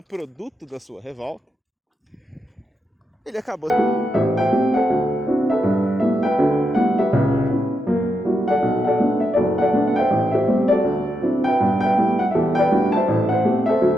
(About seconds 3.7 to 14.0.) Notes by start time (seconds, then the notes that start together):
Already playing: A4 B4 E5 F#5
3.78 A3 B3 E4 G4
4.14 A1 G4 C5 E5
4.37 C5 E5 G5
4.52 A3 C4 G4
4.74 A4 C5 F#5
4.90 D2
5.27 C4 D4 E4 F#4
5.50 A4 B4 E5
5.63 G2
6.00 G3 A3 B3 E4 E5
6.23 B4 E5 G5
6.39 D2 D3
6.75 G3 A3 B3 E4 F#5
6.99 G4 B4 E5
7.13 C#2 C#3
7.49 B3 C#4 E4
7.87 F#2 A#3
8.25 G3 A#3 E4 F#4
8.48 A4 D5 F#5
8.62 B1
8.84 A4 D5 F#5
9.00 A3 B3 D4
9.20 E5
9.34 F#1 F#4 A4 D5
9.58 A4 D5 F#5
9.73 A3 B3 D4
9.87 F#5
9.96 C5 E5 G5
10.10 A1
10.32 G4 C5 E5
10.48 G3 A3 C4
10.68 F#4 A4 D5
10.84 D2
11.22 F#3 C4 D4 E4
11.44 B4 E5 G5
11.60 G2 B3
11.81 B4 G5
11.85 E5
11.98 G3 A3 B3 E4
12.19 F#5
12.31 E2 G4 E5
12.35 A4
12.55 B4 D5 G5
12.71 G3 A3 D4 E4 F#4
12.92 A5
12.96 C5 E5
13.08 A1 A2
13.29 C5 F#5
13.45 A3 C4 G4
13.66 A4 C5 E5
13.81 D2 F#3